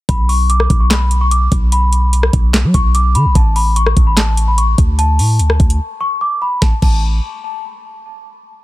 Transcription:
0.09 B1 B5, kick, closed hi-hat
0.29 C#6, open hi-hat
0.50 D6, closed hi-hat
0.60 cross-stick
0.70 B1, kick, closed hi-hat
0.80 C#6
0.90 B5, snare, clap, closed hi-hat
1.11 closed hi-hat
1.21 C#6
1.31 D6, closed hi-hat
1.52 B1, kick, closed hi-hat
1.72 B5, closed hi-hat
1.93 closed hi-hat
2.13 closed hi-hat
2.23 cross-stick
2.33 B1, kick, closed hi-hat
2.54 snare, clap, closed hi-hat
2.64 F#3
2.74 B1 C#6, kick, closed hi-hat
2.95 D6, closed hi-hat
3.15 D3 B5, closed hi-hat
3.25 B1
3.35 A1 A5, kick, closed hi-hat
3.56 B5, open hi-hat
3.76 C#6, closed hi-hat
3.86 cross-stick
3.97 A1, kick, closed hi-hat
4.07 B5
4.17 A5, snare, clap, closed hi-hat
4.37 closed hi-hat
4.48 B5
4.58 C#6, closed hi-hat
4.78 D2, kick, closed hi-hat
4.99 A5, closed hi-hat
5.19 A2, open hi-hat
5.39 D2, closed hi-hat
5.50 cross-stick
5.60 D2, kick, closed hi-hat
5.70 closed hi-hat
6.01 C#6
6.21 D6
6.42 B5
6.62 A1 A5, kick, snare
6.82 A1 A5, kick, crash

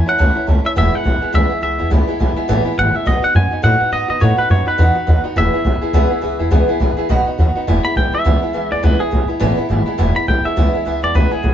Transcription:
0.06 A3 C#4 E4 C#5 E5 F#5 A5
0.18 C#2 A2 E3 A3 C#4 E4 C#5 E5 A5
0.35 A3 C#4 E4 C#5 E5 A5, muted upright bass stroke
0.47 C#2 E3 A3 C#4 E4 C#5 E5 A5
0.64 A3 C#4 E4 C#5 E5 A5, muted upright bass stroke
0.76 E1 E2 B2 E3 G#3 B3 E4 B4 E5 G#5
0.92 E3 G#3 B3 E4 B4 E5 F#5 G#5, muted upright bass stroke
1.04 B1 E3 G#3 B3 E4 E5 G#5
1.21 E3 G#3 B3 E4 B4 E5 G#5, muted upright bass stroke
1.33 C#2 E2 B2 E3 G#3 B3 E4 B4 E5 G#5
1.49 E3 G#3 B3 E4 B4 E5 G#5, muted upright bass stroke
1.61 C#2 E3 G#3 B3 E4 B4 E5 G#5
1.78 E2 E3 G#3 B3 E4 B4 E5 G#5
1.90 C#2 E2 B2 E3 G#3 B3 E4 B4 E5 G#5
2.07 E3 G#3 B3 E4 B4 E5 G#5
2.19 B1 E3 G#3 B3 E4 B4 E5 G#5
2.36 E3 G#3 B3 E4 B4 E5 G#5, muted upright bass stroke
2.48 A1 E2 B2 E3 G#3 B3 E4 B4 E5 G#5
2.65 E3 G#3 B3 E4 B4 E5 G#5, muted upright bass stroke
2.77 G#1 E3 G#3 B3 E4 B4 E5 F#5
2.94 E3 G#3 B3 E4 B4 E5 G#5, muted upright bass stroke
3.05 B1 B2 F#3 B3 D#4 F#4 B4 D#5 F#5
3.22 B3 D#4 F#4 B4 D#5 F#5, muted upright bass stroke
3.34 F#2 F#3 B3 D#4 F#4 B4 D#5 F#5 G#5
3.51 B3 D#4 F#4 B4 D#5 F#5, muted upright bass stroke
3.62 A2 B2 F#3 B3 D#4 F#4 B4 D#5 F#5
3.80 B3 D#4 F#4 B4 D#5 F#5, muted upright bass stroke
3.92 G#2 F#3 B3 D#4 F#4 B4 D#5 F#5
4.08 B2 B3 D#4 F#4 B4 D#5 F#5
4.20 A2 B2 F#3 B3 D#4 F#4 B4 C#5 D#5 F#5
4.37 B3 D#4 F#4 B4 D#5 F#5, muted upright bass stroke
4.49 F#2 F#3 B3 D#4 F#4 B4 C#5 D#5 F#5
4.66 B3 D#4 F#4 B4 D#5 F#5, muted upright bass stroke
4.78 E2 B2 F#3 B3 D#4 F#4 B4 D#5 F#5
4.95 B3 D#4 F#4 D#5 F#5, muted upright bass stroke
5.06 D#2 F#3 B3 D#4 F#4 B4 D#5 F#5
5.23 B3 D#4 F#4 B4 D#5 F#5, muted upright bass stroke
5.36 E1 E2 B2 E3 B3 E4 G#4 B4 E5 G#5
5.53 E3 B3 E4 G#4 B4 E5 G#5, muted upright bass stroke
5.64 B1 E3 B3 E4 G#4 B4 E5 G#5
5.81 E3 B3 E4 G#4 B4 E5 G#5, muted upright bass stroke
5.93 C#2 E2 B2 E3 B3 E4 G#4 B4 E5 G#5
6.10 E3 B3 E4 G#4 B4 E5 G#5, muted upright bass stroke
6.21 C#2 E3 B3 E4 G#4 B4 E5 G#5
6.39 E2 E3 B3 E4 G#4 B4 E5 G#5
6.51 C#2 E2 B2 E3 B3 E4 G#4 B4 E5 G#5
6.68 E3 B3 E4 G#4 B4 E5 G#5
6.80 B1 E3 B3 E4 G#4 B4 E5 G#5
6.97 E3 B3 E4 G#4 B4 E5 G#5, muted upright bass stroke
7.09 B1 B2 F#3 B3 D#4 F#4 B4 D#5 F#5
7.26 B3 D#4 F#4 B4 D#5 F#5, muted upright bass stroke
7.38 D#2 F#3 B3 D#4 F#4 B4 D#5 F#5
7.55 B3 D#4 F#4 B4 D#5 F#5, muted upright bass stroke
7.67 E1 E2 B2 E3 G#3 B3 E4 B4 E5 G#5
7.84 E3 G#3 B3 E4 B4 E5 G#5 B5
7.95 B1 E3 G#3 B3 E4 B4 E5 G5 G#5
8.13 E3 G#3 B3 E4 B4 E5 G#5, muted upright bass stroke
8.24 C#2 E2 B2 E3 G#3 B3 E4 B4 E5 G#5
8.42 E3 G#3 B3 E4 B4 E5 G#5, muted upright bass stroke
8.53 C#2 E3 G#3 B3 E4 B4 E5 G#5
8.71 E2 E3 G#3 B3 E4 B4 D5 G#5
8.83 C#2 E2 B2 E3 G#3 B3 E4 B4 E5 G#5
8.99 E3 G#3 B3 E4 G#4 B4 E5 G#5, muted upright bass stroke
9.11 B1 E3 G#3 B3 E4 B4 E5 G#5
9.28 E3 G#3 B3 E4 B4 E5 G#5, muted upright bass stroke
9.40 A1 E2 B2 E3 G#3 B3 E4 B4 E5 G#5
9.57 E3 G#3 B3 E4 B4 E5 G#5, muted upright bass stroke
9.69 G#1 E3 G#3 B3 E4 B4 E5 G#5
9.86 E3 G#3 B3 E4 B4 E5 G#5, muted upright bass stroke
9.98 E1 E2 B2 E3 G#3 B3 E4 B4 E5 G#5
10.15 E3 G#3 B3 E4 B4 E5 G#5 B5, muted upright bass stroke
10.27 B1 E3 G#3 B3 E4 B4 E5 G5 G#5
10.44 E3 G#3 B3 E4 B4 E5 G#5, muted upright bass stroke
10.56 C#2 E2 B2 E3 G#3 B3 E4 B4 E5 G#5
10.73 E3 G#3 B3 E4 B4 E5 G#5, muted upright bass stroke
10.85 C#2 E3 G#3 B3 E4 B4 E5 G#5
11.02 E2 E3 G#3 B3 E4 B4 D5 G#5
11.14 C#2 E2 B2 E3 G#3 B3 E4 B4 E5 G#5
11.31 E3 G#3 B3 E4 G#4 B4 E5 G#5, muted upright bass stroke
11.43 B1 E3 G#3 B3 E4 B4

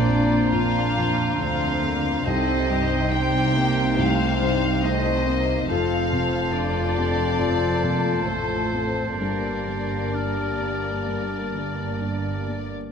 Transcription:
Already playing: A#1 F2 A#2 C4 D4 F4 C5 D5 A#5
0.08 C4
0.52 A#1 D4 F5
0.96 F2
1.39 D2 D3 C4 D4 F5
1.83 A#3 C4
2.25 C2 C3 C4 D#4 A4 C5 D#5 G5
2.70 G2 G4
3.10 C4 D#4 G4 G5
3.55 A#3 C4
3.97 C2 A3 C5
4.01 F5
4.41 G2 G3
4.82 A3 D#4 C5 D#5
5.27 A#3 C4
5.68 F1 F2 C4 F4 A4 C5 F5 A5
5.73 F4
6.11 C3 A4
6.54 D4 F4 D5
6.97 C4 G4
7.39 F2 C4 A4
7.83 C3 A#3
8.28 A1 A2 A3 F4 C5
8.73 C4
9.18 G1 G2 A#3 D4 G4 A#4 D5 A5
9.66 D3
10.14 D4 A#4
10.60 A#3
11.07 G2
11.54 D3
12.01 D4
12.48 A#3

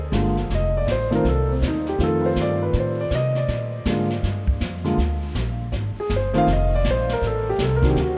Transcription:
Already playing: D2
0.12 G1 D3 G#3 A#3 F4, kick, snare, hi-hat pedal
0.37 snare
0.49 F1, brush sweep, kick, snare
0.55 D#5
0.77 D5
0.87 A1, kick, snare, hi-hat pedal
0.92 C5
1.11 D#3 A3 C4 F4, snare
1.15 A#4
1.24 C2, brush sweep, kick, snare
1.28 A4
1.51 C4
1.62 D#2, kick, snare, hi-hat pedal
1.67 D#4
1.86 G4, snare
1.98 F2 D#3 A3 C4 F4, brush sweep, kick, snare
2.03 A4
2.22 B4
2.26 C5
2.36 G2, kick, snare, hi-hat pedal
2.41 D5
2.63 B4
2.73 A2, brush sweep, kick, snare
2.80 C5
3.01 D5
3.11 C3, kick, snare, hi-hat pedal
3.15 D#5
3.35 D5, snare
3.48 A#2, brush sweep, kick, snare
3.85 G#2 D3 G#3 A#3 F4, kick, snare, hi-hat pedal
4.10 snare
4.23 G2, brush sweep, kick, snare
4.47 kick
4.61 F2, kick, snare, hi-hat pedal
4.84 D3 G#3 A#3 F4, snare
4.98 D2, brush sweep, kick, snare
5.35 A#1, kick, snare, hi-hat pedal
5.72 G#1, brush sweep, kick, snare
5.96 muted upright bass stroke
6.00 G#4
6.10 G1, kick, snare, hi-hat pedal
6.16 C5
6.33 D#3 A3 C4 F4, snare
6.38 F5
6.47 F1, brush sweep, kick, snare
6.53 D#5
6.75 D5
6.84 A#1, kick, snare, hi-hat pedal
6.91 C5
7.09 A#4, snare
7.21 A1, brush sweep, kick, snare
7.27 A4
7.49 G4
7.58 C2 A4, kick, snare, hi-hat pedal
7.76 A#4
7.81 D#3 C4 D4 F#4, kick, snare
7.89 G4
7.96 D2, brush sweep, kick, snare
8.01 F#4

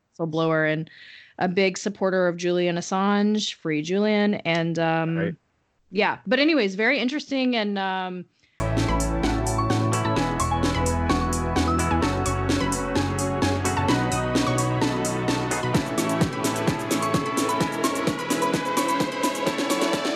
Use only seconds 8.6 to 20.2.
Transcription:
Already playing: A1 A2 E3 A3 C#4 E4 C#5 A5 C#6, riser
8.77 snare
8.88 A1 C#4 E4 B4 B5
9.00 open hi-hat
9.23 A1 C#4 E4 F#4 F#5, snare
9.47 open hi-hat
9.58 C#6
9.70 A2 C#4 E4 F#4 F#5, snare
9.92 E3 A3 C#4 E4, open hi-hat
10.05 A2 C#4 E4 A4 A5 B5
10.15 E1 E3 G#3 B3 E4 G#4 B4 G#5, snare
10.40 E1 B3 E4 C#5 C#6, open hi-hat
10.51 G#5
10.63 snare
10.74 E1 B3 E4 B4 B5
10.86 open hi-hat
11.09 E1 B3 E4 F#4 F#5 C#6, snare
11.21 C#6
11.33 open hi-hat
11.56 E2 B3 E4 F#4 F#5, snare
11.68 E6
11.79 E3 G#3 B3 E4, open hi-hat
11.91 E2 B3 E4 G#4 G#5
12.01 F#1 F#3 A3 C#4 F#4 A4 C#5 A5, snare
12.26 F#1 C#4 F#4 C#5 C#6, open hi-hat
12.49 snare
12.60 F#1 C#4 F#4 B4 B5
12.72 open hi-hat
12.95 F#1 C#4 F#4 G#4 G#5, snare
13.19 open hi-hat
13.42 F#1 C#4 F#4 G#4 G#5, snare
13.64 B2 F#3 A3 C#4 F#4, open hi-hat
13.77 F#1 C#4 F#4 A4 A5
13.87 B1 B2 F#3 B3 D#4 F#4 B4 D#5 B5, snare
14.12 B1 D#4 F#4 D#5 D#6, open hi-hat
14.35 snare
14.47 B1 D#4 F#4 C#5 C#6
14.58 open hi-hat
14.81 B1 D#4 F#4 A4 A5, snare
15.05 open hi-hat
15.28 B1 D#4 F#4 A4 A5, snare
15.51 F#3 B3 D#4 G#4, open hi-hat
15.63 B1 D#4 F#4 B4 B5
15.73 A2 E3 A3 C#4 E4 A4 E5 A5 C#6, kick, snare, closed hi-hat, cabasa
15.86 closed hi-hat, cabasa
15.98 A1 C#4 E4 C#5 C#6, snare, open hi-hat, cabasa
16.09 closed hi-hat, cabasa
16.21 kick, snare, closed hi-hat, cabasa
16.33 A1 C#4 E4 B4 B5, closed hi-hat
16.44 snare, open hi-hat, cabasa
16.56 closed hi-hat, cabasa
16.66 A1 A2 E3 A3 C#4 E4 A4 A5, kick, snare, closed hi-hat, cabasa
16.79 closed hi-hat, cabasa
16.91 A1 C#4 E4 C#5 C#6, snare, open hi-hat, cabasa
17.02 C#6, closed hi-hat, cabasa
17.14 kick, snare, closed hi-hat, cabasa
17.26 A1 C#4 E4 B4 B5, closed hi-hat
17.37 snare, open hi-hat, cabasa
17.49 B5, closed hi-hat, cabasa
17.59 E1 G#2 E3 G#3 C#4 E4 G#4 G#5 B5, kick, snare, closed hi-hat, cabasa
17.72 closed hi-hat, cabasa
17.84 E1 C#4 E4 C#5 C#6, snare, open hi-hat, cabasa
17.95 closed hi-hat, cabasa
18.07 kick, snare, closed hi-hat, cabasa
18.19 E1 C#4 E4 B4 B5, closed hi-hat, cabasa
18.30 snare, open hi-hat, cabasa
18.42 B5, closed hi-hat, cabasa
18.52 E1 G#2 E3 G#3 C#4 E4 G#4 G#5, kick, snare, closed hi-hat, cabasa
18.65 closed hi-hat, cabasa
18.77 E1 C#4 E4 C#5 B5 C#6, snare, open hi-hat, cabasa
18.88 B5, closed hi-hat, cabasa
19.00 kick, snare, closed hi-hat, cabasa
19.12 E1 C#4 E4 B4 B5, closed hi-hat
19.23 B5, snare, open hi-hat, cabasa
19.35 closed hi-hat, cabasa
19.45 A2 E3 A3 C#4 E4 A4 F#5 A5 C#6, kick, snare, closed hi-hat, cabasa
19.58 snare, closed hi-hat, cabasa
19.70 F#1 C#4 E4 C#5 C#6, snare, open hi-hat, cabasa
19.82 snare, closed hi-hat, cabasa
19.92 A2 E3 A3 C#4 E4 A4 A5, kick, snare, closed hi-hat, cabasa
20.05 snare, closed hi-hat

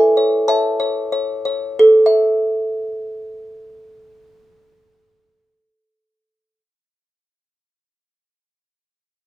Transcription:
Already playing: A4 E5 G#5
0.17 C#5
0.48 C#5 E5 A5
0.80 C#5
1.12 C#5
1.45 C#5
1.79 A4
2.06 E5

